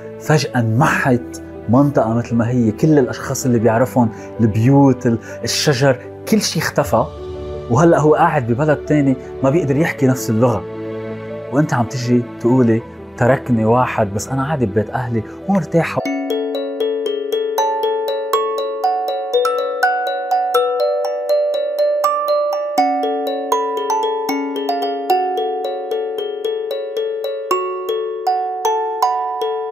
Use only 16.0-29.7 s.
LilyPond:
\new Staff \with { instrumentName = "Music box" } { \time 3/4 \key a \major \tempo 4 = 79 << { r2 a''4 | \key fis \minor cis'''4. e'''8 fis'''4 | e'''2 d'''8 r8 | fis''4 b''8 a''8 gis''8 eis''8 |
fis''2~ fis''8 r8 | cis'''4. a''8 b''4 | } \\ { \tuplet 3/2 { cis'8 a'8 cis''8 a'8 gis'8 a'8 cis''8 a'8 cis''8 } | \tuplet 3/2 { a'8 cis''8 fis''8 cis''8 b'8 cis''8 fis''8 cis''8 fis''8 } | \tuplet 3/2 { b'8 d''8 gis''8 d''8 cis''8 d''8 gis''8 d''8 gis''8 } | \tuplet 3/2 { cis'8 a'8 cis''8 a'8 gis'8 a'8 cis'8 gis'8 <gis' eis''>8 } |
\tuplet 3/2 { fis'8 a'8 cis''8 a'8 gis'8 a'8 cis''8 a'8 cis''8 } | fis'8 a'8 fis''8 a'8 fis''8 a'8 | } >> }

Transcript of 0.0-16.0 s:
فجأة انمحت منطقة مثل ما هي. كل الأشخاص اللي بيعرفهم البيوت الشجر كل شيء اختفى. وهلأ هو قاعد ببلد تاني ما بيقدر يحكي نفس اللغة. وانت عم تجي تقولي تركني واحد بس أنا عادي ببيت أهلي ومرتاحة